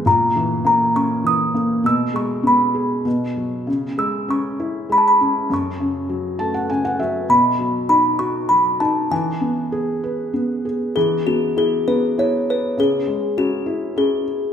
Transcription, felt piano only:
X:1
M:3/4
L:1/16
Q:1/4=100
K:E
V:1 name="Felt piano"
z12 | z12 | z12 | z6 a f g f e2 |
z12 | z12 | z12 | z12 |]
V:2 name="Felt piano"
^A,,2 E,2 ^A,2 C2 E,2 A,2 | B,,2 G,2 B,2 G2 B,,2 F,2 | C,2 G,2 C2 E2 G,2 C2 | F,,2 C,2 F,2 A,2 C,2 F,2 |
B,,2 F,2 D2 F2 F,2 D2 | E,2 B,2 G2 B2 B,2 G2 | E,2 B,2 E2 B,2 E4 | C,2 G,2 C2 E2 C4 |]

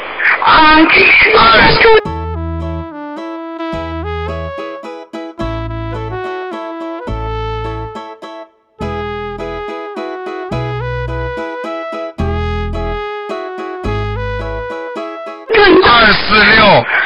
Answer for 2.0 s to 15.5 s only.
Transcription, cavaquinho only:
X:1
M:3/4
L:1/8
Q:1/4=107
K:A
V:1 name="Cavaquinho"
[EAce] z [EAce] z [EAce] z | [EGBe] z [EGBe] [EGBe] [EGBe] [EGBe] | [EAce] z [EAce] [EAce] [EAce] [EAce] | [EAce] z [EAce] [EAce] [EAce] z |
[K:E] [EGBe] z [EGBe] [EGBe] [EGBe] [EGBe] | [EGBe] z [EGBe] [EGBe] [EGBe] [EGBe] | [EGce] z [EGce] z [EGce] [EGce] | [EGce] z [EGce] [EGce] [EGce] [EGce] |]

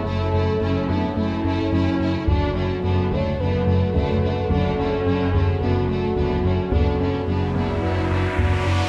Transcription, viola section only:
X:1
M:4/4
L:1/8
Q:1/4=108
K:Dlyd
V:1 name="Viola section"
A,2 C B, A, C3 | D C B, A, B, A,3 | D C3 B, A, B, C | D C B, E3 D B, |]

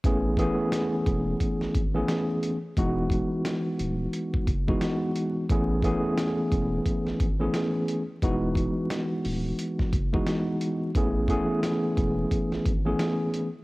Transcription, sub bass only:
X:1
M:4/4
L:1/16
Q:"Swing 16ths" 1/4=88
K:Alyd
V:1 name="Sub bass" clef=bass
A,,,3 z3 E,,,2 z G,,, G,,,2 z4 | E,,,3 z3 D,,,2 z F,,, F,,,2 z4 | A,,,3 z3 E,,,2 z G,,, G,,,2 z4 | E,,,3 z3 D,,,2 z F,,, F,,,2 z4 |
A,,,3 z3 E,,,2 z G,,, G,,,2 z4 |]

